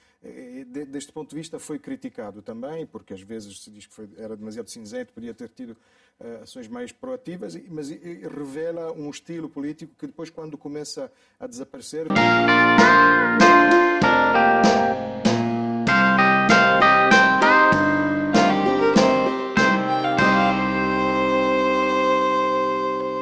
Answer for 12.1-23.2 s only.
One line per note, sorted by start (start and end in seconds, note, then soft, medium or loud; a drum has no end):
12.16 13.62 A#1 medium
12.16 13.34 A#2 medium
12.16 12.46 A#4 medium
12.16 12.48 F5 medium
12.16 kick medium
12.16 crash medium
12.48 12.77 F4 medium
12.48 12.76 D5 medium
12.78 13.37 D3 medium
12.78 13.37 A#3 medium
12.78 13.38 D4 medium
12.78 13.36 F4 medium
12.78 13.38 F4 medium
12.78 13.26 C5 medium
12.78 snare medium
12.78 ride soft
13.26 13.40 A#4 medium
13.40 13.69 D3 medium
13.40 13.70 A#3 medium
13.40 13.70 D4 medium
13.40 13.98 F4 medium
13.40 13.70 F4 medium
13.40 14.03 C5 medium
13.40 snare medium
13.40 ride medium
13.71 14.01 D4 soft
13.71 14.00 F4 medium
13.71 ride medium
14.02 15.48 F1 medium
14.02 14.65 F2 loud
14.02 14.31 D4 medium
14.02 14.34 A#4 medium
14.02 kick medium
14.02 ride medium
14.34 14.91 A#3 medium
14.34 14.91 G4 medium
14.63 15.23 G#2 medium
14.63 snare medium
14.63 ride medium
15.25 15.83 A#2 medium
15.25 snare medium
15.25 ride medium
15.87 17.33 C2 medium
15.87 17.04 C3 medium
15.87 16.16 C5 medium
15.87 16.18 F5 medium
15.87 kick loud
15.87 ride medium
16.18 16.47 G4 medium
16.18 16.49 D#5 medium
16.49 16.78 D#3 medium
16.49 16.79 G3 medium
16.49 16.79 C4 medium
16.49 16.79 G4 medium
16.49 16.79 C5 medium
16.49 16.81 F5 medium
16.49 snare medium
16.49 ride medium
16.80 17.10 C4 soft
16.80 17.09 G4 medium
16.80 17.09 D#5 medium
17.11 17.41 D#3 medium
17.11 17.41 G3 medium
17.11 17.41 C4 medium
17.11 17.40 G4 medium
17.11 17.40 C5 medium
17.11 17.39 G5 medium
17.11 snare medium
17.11 ride medium
17.41 17.72 C4 soft
17.41 18.92 D#4 medium
17.41 17.71 G4 medium
17.41 18.92 C5 medium
17.41 ride medium
17.72 19.18 G1 medium
17.72 18.89 G2 medium
17.72 kick loud
17.72 ride medium
18.33 18.64 D#3 soft
18.33 18.64 G3 medium
18.33 18.64 C4 medium
18.33 18.51 F4 medium
18.33 18.64 G4 medium
18.33 snare medium
18.33 ride medium
18.50 18.79 G4 medium
18.66 18.96 C4 soft
18.66 18.95 G4 medium
18.80 18.94 A#4 medium
18.95 19.25 D#3 medium
18.95 19.26 G3 medium
18.95 19.26 C4 medium
18.95 19.25 G4 medium
18.95 19.40 C5 medium
18.95 snare medium
18.95 ride medium
19.26 19.56 C4 soft
19.26 19.56 G4 soft
19.57 19.74 C2 medium
19.57 20.18 C3 medium
19.57 20.19 D#3 medium
19.57 20.20 G3 medium
19.57 20.20 C4 medium
19.57 20.21 G4 medium
19.57 19.74 C5 medium
19.57 kick loud
19.57 snare medium
19.88 20.05 G5 medium
20.04 20.18 F5 medium
20.18 23.22 C2 medium
20.18 23.22 C3 medium
20.18 23.22 D#3 medium
20.18 23.22 G3 medium
20.18 23.22 C4 medium
20.18 23.22 G4 medium
20.18 23.22 C5 medium
20.18 20.33 D#5 medium
20.18 kick medium
20.18 crash medium
20.34 20.51 F5 medium
20.50 23.22 C5 loud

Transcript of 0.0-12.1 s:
eh, deste ponto de vista foi criticado também, porque às vezes se diz que foi, era demasiado cinzento, podia ter tido uh, ações mais proativas, mas revela um estilo político que depois, quando começa a desaparecer,